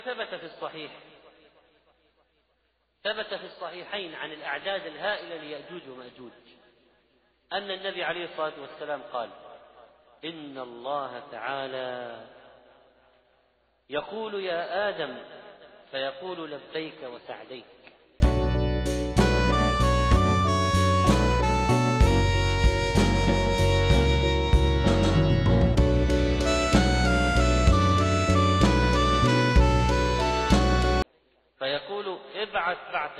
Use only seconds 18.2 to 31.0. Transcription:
18.22 B1 B2 F#3 A3 B3 D4 F#4 A4 C#5, kick, closed hi-hat
18.54 D4 F#4 A4 D5
18.85 D4 F#4 A4 C#5, closed hi-hat
19.16 B1 A3 D4 F#4 A4 C#5, snare, closed hi-hat
19.20 B4
19.47 B2 A3 D4 F#4 A4 C#5
19.52 D5
19.80 B1 D4 F#4 A4 C#5, closed hi-hat
20.11 F#2 B2 A3 D4 F#4 A4 C#5, kick, closed hi-hat
20.16 D5
20.45 D4 F#4 A4 C#5 E5
20.73 F#2 D4 F#4 A4 C#5, closed hi-hat
21.04 B1 A3 D4 F#4 A4 C#5, closed hi-hat
21.09 B4, snare
21.39 D4 F#4 A4 C#5
21.69 B2 A3 D4 F#4 A4 C#5, closed hi-hat
21.99 F#1 F#2 E3 F#3 A#3 C#4 E4 F#4 A#4 C#5, kick, closed hi-hat
22.06 A#4
22.34 E4 F#4 A#4 C#5
22.64 E4 F#4 A#4 C#5, kick, closed hi-hat
22.95 F#1 E3 A#3 C#4 E4 F#4 A#4 C#5, snare, closed hi-hat
23.27 F#2 E3 A#3 C#4 E4 F#4 A#4 C#5
23.58 F#1 E4 F#4 A#4 C#5, closed hi-hat
23.90 C#2 F#2 E3 E4 F#4 A#4 C#5, kick, closed hi-hat
23.94 A#3 C#4
24.22 E4 F#4 A#4 C#5
24.53 C#2 E4 F#4 A#4 C#5, kick, closed hi-hat
24.84 F#1 E3 A#3 C#4 E4 F#4 A#4 C#5, snare
25.02 snare
25.15 E4 F#4 A#4 C#5, high tom
25.30 mid tom
25.46 A#1 C#4 E4 F#4 A#4 C#5, mid tom
25.50 E3 A#3
25.61 floor tom
25.77 B1 A3 D4 F#4 A4 B4 C#5, kick, ride
26.09 D4 F#4 A4 C#5, ride
26.40 D4 F#4 A4 C#5, ride
26.46 E5
26.72 B1 D4 F#4 A4 C#5, snare, ride
26.77 F#5
27.04 D4 F#4 A4 C#5, ride
27.08 F5
27.35 B1 D4 F#4 A4 C#5, ride
27.41 E5
27.67 F#2 D4 F#4 A4 C#5, kick, snare, ride
27.72 D5
27.97 D4 F#4 A4 D5, ride
28.03 E5
28.28 F#2 D4 F#4 A4 C#5, ride
28.35 D5
28.60 B1 D4 F#4 A4 C#5, snare, ride
28.65 B4
28.92 D4 F#4 A4 C#5, ride
28.97 D5
29.22 B2 D4 F#4 A4 C#5, ride
29.28 B4, snare
29.56 B1 D4 F#4 A4 B4 C#5, kick, ride
29.60 A4
29.89 D4 F#4 A4 B4 C#5, ride
30.19 D4 F#4 A4 E5, ride
30.50 B1 D4 F#4 A4 C#5, snare, ride
30.82 D4 F#4 A4 C#5, ride

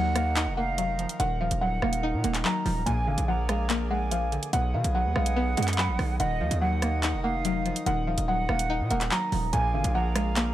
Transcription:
Already playing: D#2 D#3 F3 F#3 D#4 A#4 F#5
0.16 A#3 F5, cross-stick, closed hi-hat
0.36 D#4, clap, closed hi-hat
0.47 F1
0.57 A#3 F5 F#5
0.78 F#3 F5, closed hi-hat
0.99 F3, closed hi-hat
1.09 closed hi-hat
1.20 D#1 D#3 F#5, closed hi-hat
1.41 F3 F5
1.51 D#1, closed hi-hat
1.61 F#3 F#5
1.82 D#1 A#3 F5, cross-stick
1.93 closed hi-hat
2.03 D#4
2.13 A#2
2.24 D#1 A#3 F#5, closed hi-hat
2.34 clap, closed hi-hat
2.45 F#3 A#5, clap
2.66 D#1 F3, open hi-hat
2.86 A#1 A#2 A#3 G#4 D5 G#5, closed hi-hat
3.07 G#1 D3 F5
3.18 A#1, closed hi-hat
3.28 F3 F#5 A#5
3.49 G#3 F5, cross-stick, closed hi-hat
3.70 A#3, clap, closed hi-hat
3.91 G#3 F#5 G#5
4.11 F3 F5, closed hi-hat
4.32 D3, closed hi-hat
4.43 closed hi-hat
4.53 B1 B2 B3 G#4 D#5 F#5, closed hi-hat
4.74 B2 D#3 F5
4.84 B1, closed hi-hat
4.95 F#3 F#5
5.05 D#2
5.16 B1 G#3 F5, cross-stick
5.26 closed hi-hat
5.36 B3
5.57 F#2 G#3 F#5, closed hi-hat
5.63 closed hi-hat
5.68 clap, closed hi-hat
5.73 closed hi-hat
5.78 F#3 B5, clap
5.88 A#1
5.99 B1 D#3, cross-stick, open hi-hat
6.20 D#1 D#3 D#4 D#5 F#5, closed hi-hat
6.41 D#2 F3 F5
6.51 D#2, closed hi-hat
6.61 F#3 F#5
6.82 A#3 F5, cross-stick, closed hi-hat
7.03 D#4, clap, closed hi-hat
7.13 F1
7.24 A#3 F5 F#5
7.45 F#3 F5, closed hi-hat
7.66 F3, closed hi-hat
7.76 closed hi-hat
7.86 D#1 D#3 F#5, closed hi-hat
8.07 F3 F5
8.18 D#1, closed hi-hat
8.28 F#3 F#5
8.49 D#1 A#3 F5, cross-stick
8.59 closed hi-hat
8.70 D#4
8.80 A#2
8.91 D#1 A#3 F#5, closed hi-hat
9.01 clap, closed hi-hat
9.11 F#3 A#5, clap
9.32 D#1 F3, open hi-hat
9.53 A#1 A#2 A#3 F4 G#4 D5 G#5, closed hi-hat
9.74 G#1 D3 F5
9.84 A#1, closed hi-hat
9.95 F3 F#5 A#5
10.16 G#3 F5, cross-stick, closed hi-hat
10.36 A#3, clap, closed hi-hat

